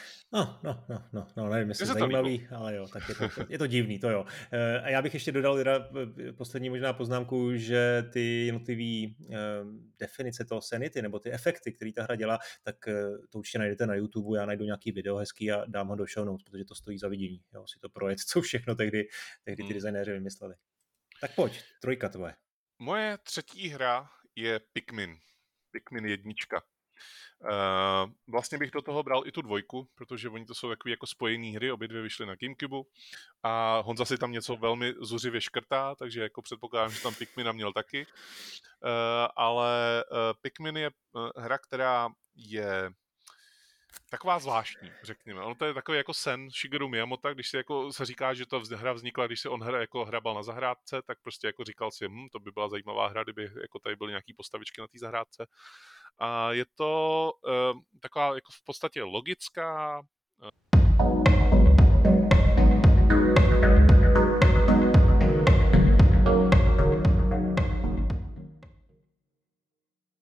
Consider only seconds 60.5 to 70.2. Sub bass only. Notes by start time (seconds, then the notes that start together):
61.52 G#1
61.66 C#2
62.31 D#1
62.57 G#1
63.63 G#1
63.77 C#2
65.73 D#1
65.87 G#1
66.52 A#1
66.78 D#1
67.84 D#1
67.98 G#1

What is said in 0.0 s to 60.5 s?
No, no, no, no, no nevím, jestli zajímavý, ale jo, tak je to, je to divný, to jo. Eh, a já bych ještě dodal teda eh, poslední možná poznámku, že ty jednotlivý definice toho sanity, nebo ty efekty, které ta hra dělá, tak to určitě najdete na YouTube, já najdu nějaký video hezký a dám ho do show notes, protože to stojí za vidění. Jo, si to projet, co všechno tehdy, tehdy ty hmm. designéři vymysleli. Tak pojď, trojka tvoje. Moje třetí hra je Pikmin. Pikmin jednička. Uh, vlastně bych do toho bral i tu dvojku, protože oni to jsou takové jako spojené hry, obě dvě vyšly na Gamecube a Honza si tam něco velmi zuřivě škrtá, takže jako předpokládám, že tam Pikmina měl taky. Uh, ale uh, Pikmin je hra, která je taková zvláštní, řekněme. Ono to je takový jako sen Shigeru Miyamoto, když si jako se říká, že to hra vznikla, když se on hra jako hrabal na zahrádce, tak prostě jako říkal si, hm, to by byla zajímavá hra, kdyby jako tady byly nějaký postavičky na té zahrádce. A je to uh, taková jako v podstatě logická, uh,